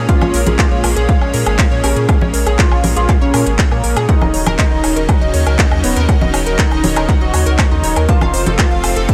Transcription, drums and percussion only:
0.09 kick loud
0.09 closed hi-hat medium
0.22 low conga medium
0.22 low woodblock medium
0.34 open hi-hat loud
0.46 closed hi-hat medium
0.46 low conga medium
0.59 kick loud
0.59 clap loud
0.59 closed hi-hat medium
0.59 low woodblock medium
0.84 open hi-hat loud
0.84 low woodblock medium
0.96 closed hi-hat medium
1.09 kick loud
1.09 closed hi-hat medium
1.21 low woodblock medium
1.34 open hi-hat loud
1.46 closed hi-hat medium
1.46 low woodblock medium
1.59 kick loud
1.59 clap loud
1.59 closed hi-hat medium
1.84 open hi-hat loud
1.84 low woodblock medium
1.96 closed hi-hat medium
2.09 kick loud
2.09 closed hi-hat medium
2.09 low woodblock medium
2.21 low conga medium
2.34 open hi-hat loud
2.47 closed hi-hat medium
2.47 low woodblock medium
2.59 kick loud
2.59 clap loud
2.59 closed hi-hat medium
2.72 low woodblock medium
2.84 open hi-hat loud
2.84 low conga medium
2.97 closed hi-hat medium
3.09 kick loud
3.09 clap soft
3.09 closed hi-hat medium
3.09 low woodblock medium
3.34 open hi-hat loud
3.34 low woodblock medium
3.47 closed hi-hat medium
3.59 kick loud
3.59 clap loud
3.59 closed hi-hat medium
3.71 low woodblock medium
3.84 open hi-hat loud
3.97 closed hi-hat medium
3.97 low woodblock medium
4.09 kick loud
4.09 closed hi-hat medium
4.22 low conga medium
4.22 low woodblock medium
4.34 open hi-hat loud
4.46 closed hi-hat medium
4.46 low conga medium
4.46 low woodblock medium
4.59 kick loud
4.59 clap loud
4.59 closed hi-hat medium
4.84 open hi-hat loud
4.84 low woodblock medium
4.96 closed hi-hat medium
5.09 kick loud
5.09 closed hi-hat medium
5.09 low woodblock medium
5.34 open hi-hat loud
5.47 closed hi-hat medium
5.47 low woodblock medium
5.59 kick loud
5.59 clap loud
5.59 closed hi-hat medium
5.71 low woodblock medium
5.84 open hi-hat loud
5.96 closed hi-hat medium
6.09 kick loud
6.09 closed hi-hat medium
6.09 low woodblock medium
6.21 low conga medium
6.34 open hi-hat loud
6.34 low woodblock medium
6.46 closed hi-hat medium
6.59 kick loud
6.59 clap loud
6.59 closed hi-hat medium
6.71 low woodblock medium
6.84 open hi-hat loud
6.84 low conga medium
6.96 closed hi-hat medium
6.96 low woodblock medium
7.09 kick loud
7.09 clap soft
7.09 closed hi-hat medium
7.34 open hi-hat loud
7.34 low woodblock medium
7.46 closed hi-hat medium
7.59 kick loud
7.59 clap loud
7.59 closed hi-hat medium
7.59 low woodblock medium
7.84 open hi-hat loud
7.96 closed hi-hat medium
7.96 low woodblock medium
8.09 kick loud
8.09 closed hi-hat medium
8.21 low conga medium
8.21 low woodblock medium
8.34 open hi-hat loud
8.46 closed hi-hat medium
8.46 low conga medium
8.59 kick loud
8.59 clap loud
8.59 closed hi-hat medium
8.59 low woodblock medium
8.84 open hi-hat loud
8.84 low woodblock medium
8.96 closed hi-hat medium
9.09 kick loud
9.09 closed hi-hat medium

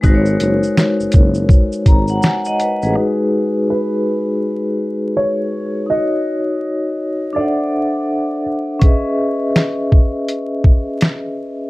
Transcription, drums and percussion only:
0.03 kick medium
0.03 shaker medium
0.26 shaker soft
0.40 closed hi-hat medium
0.40 shaker medium
0.63 shaker soft
0.77 snare loud
0.77 shaker medium
1.00 shaker soft
1.12 kick medium
1.12 closed hi-hat medium
1.12 shaker medium
1.34 shaker soft
1.49 kick medium
1.49 shaker medium
1.72 shaker soft
1.86 kick medium
1.86 closed hi-hat medium
1.86 shaker soft
2.08 shaker soft
2.23 snare loud
2.23 shaker medium
2.45 shaker soft
2.60 closed hi-hat medium
2.60 shaker soft
2.82 shaker soft
8.82 kick loud
8.82 closed hi-hat medium
9.56 snare loud
9.56 closed hi-hat medium
9.92 kick medium
10.29 closed hi-hat medium
10.64 kick medium
11.01 snare loud
11.01 closed hi-hat medium

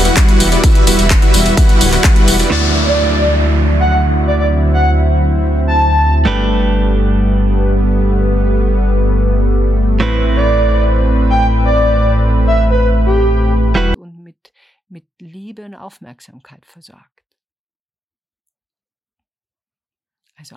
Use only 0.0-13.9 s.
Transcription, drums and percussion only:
0.05 closed hi-hat soft
0.05 tambourine soft
0.17 kick loud
0.17 clap loud
0.17 closed hi-hat medium
0.17 tambourine soft
0.29 closed hi-hat soft
0.29 tambourine soft
0.40 open hi-hat loud
0.40 tambourine medium
0.52 closed hi-hat soft
0.52 tambourine soft
0.64 kick loud
0.64 closed hi-hat medium
0.64 tambourine soft
0.75 closed hi-hat soft
0.75 tambourine soft
0.87 open hi-hat loud
0.87 tambourine medium
0.99 closed hi-hat soft
0.99 tambourine soft
1.10 kick loud
1.10 clap loud
1.10 closed hi-hat medium
1.10 tambourine soft
1.22 closed hi-hat soft
1.22 tambourine soft
1.34 open hi-hat loud
1.34 tambourine medium
1.46 closed hi-hat soft
1.46 tambourine soft
1.57 kick loud
1.57 closed hi-hat medium
1.57 tambourine soft
1.69 closed hi-hat soft
1.69 tambourine soft
1.81 open hi-hat loud
1.81 tambourine medium
1.92 clap soft
1.92 closed hi-hat soft
1.92 tambourine soft
2.04 kick loud
2.04 clap loud
2.04 closed hi-hat medium
2.04 tambourine soft
2.16 closed hi-hat soft
2.16 tambourine soft
2.28 open hi-hat loud
2.28 tambourine medium
2.39 closed hi-hat soft
2.39 tambourine soft

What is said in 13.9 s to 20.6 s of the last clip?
und mit, mit Liebe und Aufmerksamkeit versorgt. Also